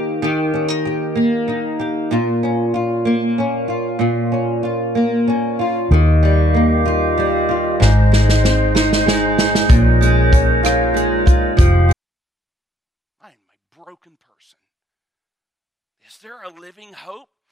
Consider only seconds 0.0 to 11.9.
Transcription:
0.00 0.21 D#3 medium
0.00 1.15 A#3 soft
0.00 0.52 D#4 soft
0.00 0.21 G4 soft
0.22 2.11 D#3 medium
0.22 0.84 G4 soft
0.54 0.68 C#4 soft
0.68 1.46 D#4 soft
0.85 1.78 G4 soft
1.15 3.05 A#3 soft
1.48 2.17 D#4 soft
1.79 2.11 G4 soft
2.11 3.98 A#2 medium
2.11 2.74 F4 medium
2.43 3.37 C#4 soft
2.74 3.68 F4 soft
3.05 4.95 A#3 soft
3.38 4.31 C#4 soft
3.68 3.99 F4 soft
3.99 5.90 A#2 medium
3.99 4.63 F4 soft
4.32 5.26 C#4 soft
4.63 5.59 F4 soft
4.95 5.97 A#3 soft
5.28 5.97 C#4 soft
5.59 5.97 F4 soft
5.91 7.77 D#2 medium
5.91 7.82 D#3 medium
5.91 7.80 G4 medium
5.91 9.67 D#5 medium
5.91 7.80 F5 medium
6.23 7.16 G3 soft
6.54 7.88 A#3 soft
6.85 7.48 F4 medium
7.17 7.87 G3 medium
7.49 7.87 F4 soft
7.79 9.66 G#1 medium
7.79 9.69 G#2 medium
7.79 11.93 D#4 medium
7.79 9.67 C5 medium
7.79 snare medium
8.12 9.06 G#3 soft
8.12 snare medium
8.29 snare medium
8.44 9.76 C4 medium
8.44 snare medium
8.75 9.37 D#4 medium
8.75 snare medium
8.93 snare medium
9.06 10.00 G#3 soft
9.06 snare medium
9.38 9.76 D#4 soft
9.38 snare medium
9.55 snare medium
9.68 11.55 A#1 medium
9.68 11.58 A#2 medium
9.68 11.56 A#4 medium
9.68 11.56 C#5 medium
9.68 kick loud
9.68 closed hi-hat medium
10.01 10.94 G#3 medium
10.01 closed hi-hat soft
10.32 11.65 C#4 medium
10.32 kick medium
10.32 closed hi-hat soft
10.63 11.25 F4 medium
10.63 cross-stick medium
10.63 closed hi-hat medium
10.94 11.88 G#3 medium
10.94 closed hi-hat soft
11.26 11.64 F4 medium
11.26 kick medium
11.26 closed hi-hat soft
11.57 11.93 F1 medium
11.57 11.93 F3 medium
11.57 11.93 G4 medium
11.57 11.93 F5 medium
11.57 kick medium
11.57 closed hi-hat medium
11.89 11.93 G#3 medium

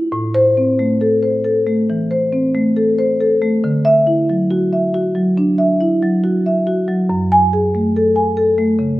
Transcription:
0.00 0.11 E4 medium
0.12 1.86 A2 medium
0.34 0.70 C5 loud
0.57 0.92 C4 medium
0.79 1.14 A3 medium
1.01 1.36 A4 medium
1.23 1.58 C5 medium
1.44 1.80 A4 medium
1.67 2.02 A3 medium
1.90 2.24 E3 medium
2.11 2.46 C5 medium
2.33 2.67 C4 medium
2.55 2.89 A3 medium
2.76 3.11 A4 medium
2.99 3.33 C5 medium
3.20 3.55 A4 medium
3.42 3.63 A3 medium
3.64 5.33 D3 medium
3.85 4.20 E5 medium
4.07 4.41 E4 medium
4.30 4.64 F#3 medium
4.51 4.85 F#4 medium
4.73 5.07 E5 medium
4.94 5.28 F#4 medium
5.15 5.50 F#3 medium
5.37 5.72 D4 medium
5.58 5.93 E5 medium
5.81 6.15 E4 medium
6.02 6.36 F#3 medium
6.24 6.58 F#4 medium
6.46 6.80 E5 medium
6.67 7.01 F#4 medium
6.88 7.09 F#3 medium
7.09 8.75 F#2 medium
7.32 7.65 G#5 loud
7.53 7.86 G#4 medium
7.75 8.08 A3 medium
7.96 8.29 A4 medium
8.16 8.49 G#5 medium
8.37 8.70 A4 medium
8.58 8.92 A3 medium
8.79 8.99 C#3 medium

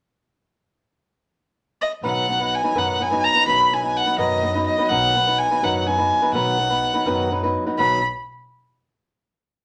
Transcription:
1.81 1.92 D#5 medium
2.01 2.49 B1 medium
2.01 2.28 B2 medium
2.01 2.28 D#3 soft
2.01 2.27 F#3 medium
2.01 2.28 B3 medium
2.01 2.28 D#4 medium
2.01 2.28 B4 medium
2.01 2.56 F#5 medium
2.28 2.40 F#3 soft
2.28 2.39 B3 soft
2.28 2.39 D#4 medium
2.28 2.39 B4 soft
2.40 2.63 F#3 soft
2.40 2.63 B3 soft
2.40 2.63 D#4 soft
2.40 2.62 B4 soft
2.55 2.80 G#5 medium
2.63 2.74 F#3 soft
2.63 2.74 B3 soft
2.63 2.74 D#4 soft
2.63 2.75 B4 soft
2.74 3.22 F#2 medium
2.74 3.00 B2 medium
2.74 3.01 D#3 medium
2.74 2.98 F#3 medium
2.74 2.99 B3 medium
2.74 2.99 D#4 medium
2.74 3.00 B4 medium
2.74 3.03 F#5 medium
2.99 3.12 F#3 soft
2.99 3.11 B3 soft
2.99 3.11 D#4 soft
2.99 3.10 B4 soft
2.99 3.26 G#5 medium
3.11 3.36 F#3 soft
3.11 3.35 B3 soft
3.11 3.34 D#4 soft
3.11 3.34 B4 soft
3.24 3.47 A#5 loud
3.35 3.46 F#3 soft
3.35 3.46 B3 soft
3.35 3.46 D#4 soft
3.35 3.47 B4 soft
3.46 3.93 B1 medium
3.46 3.72 B2 medium
3.46 3.72 D#3 soft
3.46 3.71 F#3 medium
3.46 3.71 B3 medium
3.46 3.72 D#4 medium
3.46 3.72 B4 medium
3.46 3.75 B5 medium
3.72 3.83 F#3 soft
3.72 3.82 B3 soft
3.72 3.82 D#4 soft
3.72 3.81 B4 soft
3.72 3.98 G#5 medium
3.82 4.06 F#3 soft
3.82 4.06 B3 soft
3.82 4.05 D#4 soft
3.82 4.05 B4 soft
3.97 4.17 F#5 medium
4.06 4.17 F#3 soft
4.06 4.18 B3 soft
4.06 4.17 D#4 soft
4.06 4.18 B4 soft
4.17 4.64 F#2 medium
4.17 4.43 B2 medium
4.17 4.44 D#3 medium
4.17 4.42 F#3 medium
4.17 4.42 B3 medium
4.17 4.42 D#4 medium
4.17 4.43 B4 medium
4.17 4.63 D#5 medium
4.43 4.55 F#3 medium
4.43 4.54 B3 soft
4.43 4.54 D#4 soft
4.43 4.53 B4 soft
4.55 4.79 F#3 soft
4.55 4.78 B3 soft
4.55 4.78 D#4 medium
4.55 4.77 B4 soft
4.66 4.90 D#5 medium
4.78 4.90 F#3 soft
4.78 4.89 B3 medium
4.78 4.90 D#4 soft
4.78 4.90 B4 medium
4.89 5.36 B1 medium
4.89 5.15 B2 medium
4.89 5.15 D#3 medium
4.89 5.14 F#3 medium
4.89 5.14 B3 medium
4.89 5.15 D#4 medium
4.89 5.16 B4 medium
4.89 5.39 F#5 medium
5.15 5.27 F#3 soft
5.15 5.27 B3 soft
5.15 5.27 D#4 soft
5.15 5.26 B4 medium
5.27 5.51 F#3 soft
5.27 5.50 B3 soft
5.27 5.50 D#4 soft
5.27 5.50 B4 soft
5.38 5.65 G#5 medium
5.51 5.61 F#3 soft
5.51 5.61 B3 soft
5.51 5.62 D#4 soft
5.51 5.62 B4 soft
5.61 6.07 F#2 medium
5.61 5.87 B2 medium
5.61 5.87 D#3 medium
5.61 5.86 F#3 medium
5.61 5.86 B3 medium
5.61 5.87 D#4 medium
5.61 5.87 B4 medium
5.61 5.88 F#5 medium
5.86 5.98 F#3 soft
5.86 5.98 B3 soft
5.86 5.97 D#4 soft
5.86 5.97 B4 soft
5.86 6.33 G#5 medium
5.98 6.22 F#3 soft
5.98 6.22 B3 soft
5.98 6.21 D#4 soft
5.98 6.21 B4 soft
6.22 6.33 F#3 soft
6.22 6.34 B3 soft
6.22 6.34 D#4 soft
6.22 6.33 B4 soft
6.32 6.79 B1 medium
6.32 6.59 B2 medium
6.32 6.59 D#3 medium
6.32 6.58 F#3 medium
6.32 6.58 B3 medium
6.32 6.58 D#4 medium
6.32 6.59 B4 medium
6.32 7.27 F#5 medium
6.59 6.70 F#3 soft
6.59 6.69 B3 soft
6.59 6.69 D#4 medium
6.59 6.69 B4 soft
6.70 6.94 F#3 soft
6.70 6.94 B3 soft
6.70 6.93 D#4 soft
6.70 6.92 B4 soft
6.94 7.05 F#3 soft
6.94 7.05 B3 soft
6.94 7.06 D#4 soft
6.94 7.05 B4 soft
7.05 7.52 F#2 medium
7.05 7.31 B2 medium
7.05 7.31 D#3 medium
7.05 7.29 F#3 medium
7.05 7.30 B3 medium
7.05 7.30 D#4 medium
7.05 7.31 B4 medium
7.31 7.43 F#3 soft
7.31 7.43 B3 soft
7.31 7.42 D#4 medium
7.31 7.42 B4 medium
7.43 7.67 F#3 soft
7.43 7.66 B3 soft
7.43 7.65 D#4 soft
7.43 7.65 B4 medium
7.66 7.77 F#3 soft
7.66 7.78 B3 soft
7.66 7.79 D#4 soft
7.66 7.78 B4 soft
7.78 8.02 B1 medium
7.78 7.99 B2 medium
7.78 7.99 D#3 medium
7.78 7.99 F#3 medium
7.78 7.99 B3 medium
7.78 8.00 D#4 medium
7.78 8.00 B4 medium
7.78 8.02 B5 medium

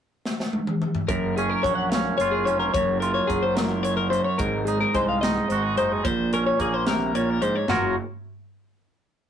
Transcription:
0.25 snare medium
0.40 snare medium
0.53 high tom medium
0.67 mid tom medium
0.82 mid tom medium
0.95 floor tom medium
1.09 1.54 F#1 medium
1.09 2.75 F#2 medium
1.09 1.37 A#4 medium
1.09 kick medium
1.09 closed hi-hat medium
1.37 1.94 C#4 medium
1.37 1.50 G#4 medium
1.37 closed hi-hat medium
1.50 1.64 A#4 medium
1.63 2.09 A#1 medium
1.63 3.28 F#3 medium
1.63 1.75 C#5 medium
1.63 kick medium
1.63 closed hi-hat medium
1.75 1.90 F#5 medium
1.90 2.17 F5 medium
1.90 snare medium
1.90 closed hi-hat medium
1.94 2.47 C#4 medium
2.18 2.46 F#1 medium
2.18 2.72 F4 soft
2.18 2.33 C#5 medium
2.18 closed hi-hat medium
2.31 2.46 G#4 medium
2.45 2.69 F1 medium
2.45 2.72 C#4 soft
2.45 2.59 C#5 medium
2.45 closed hi-hat medium
2.60 2.73 A#4 medium
2.74 3.19 F#1 medium
2.74 4.09 F#2 medium
2.74 3.00 C#5 medium
2.74 kick loud
2.74 closed hi-hat medium
3.00 4.37 F4 medium
3.00 3.14 A#4 medium
3.00 closed hi-hat medium
3.14 3.29 C#5 medium
3.27 4.19 F#1 medium
3.27 4.94 F#3 medium
3.27 3.43 G#4 medium
3.27 kick medium
3.27 closed hi-hat soft
3.43 3.56 C5 medium
3.56 3.83 A#4 medium
3.56 snare medium
3.56 closed hi-hat medium
3.83 3.96 C#5 medium
3.83 closed hi-hat medium
3.97 4.10 A#4 medium
4.10 4.39 F#2 medium
4.10 4.24 C5 medium
4.10 closed hi-hat medium
4.24 4.39 C#5 medium
4.38 4.84 G#1 medium
4.38 6.01 G#2 medium
4.38 4.65 A#4 medium
4.38 kick medium
4.38 closed hi-hat medium
4.65 5.23 D#4 medium
4.65 4.80 G#4 medium
4.65 closed hi-hat medium
4.81 4.95 A#4 medium
4.94 5.39 C2 medium
4.94 6.07 G#3 medium
4.94 5.08 C5 medium
4.94 kick medium
4.94 closed hi-hat soft
5.09 5.21 F5 medium
5.21 5.77 D#4 medium
5.21 5.49 D#5 medium
5.21 snare medium
5.21 closed hi-hat medium
5.49 5.78 G#1 medium
5.49 6.03 F#4 soft
5.49 5.63 C5 medium
5.49 closed hi-hat medium
5.63 5.77 G#4 medium
5.78 6.00 F#1 medium
5.78 6.02 D#4 soft
5.78 5.93 C5 medium
5.78 closed hi-hat soft
5.93 6.05 G#4 medium
6.04 6.50 A#1 medium
6.04 6.86 A#2 medium
6.04 6.32 C5 medium
6.04 kick medium
6.04 closed hi-hat medium
6.33 7.67 C#4 medium
6.33 6.46 A#4 medium
6.33 closed hi-hat medium
6.47 6.60 C#5 medium
6.59 7.49 A#1 medium
6.59 7.66 A#3 medium
6.59 6.74 G#4 medium
6.59 kick medium
6.59 closed hi-hat medium
6.74 6.87 C5 medium
6.87 7.15 C3 medium
6.87 7.15 A#4 medium
6.87 snare medium
6.87 closed hi-hat medium
7.15 7.41 A#2 medium
7.15 7.30 C#5 medium
7.15 closed hi-hat medium
7.30 7.42 A#4 medium
7.42 7.68 G#2 medium
7.42 7.56 C5 medium
7.42 closed hi-hat medium
7.56 7.70 C#5 medium
7.68 7.96 F#1 medium
7.68 7.94 F#2 medium
7.68 7.94 F#3 medium
7.68 7.94 F4 soft
7.68 7.95 F#4 medium
7.68 7.95 A#4 medium
7.68 7.95 C#5 soft
7.68 snare medium
7.68 floor tom medium

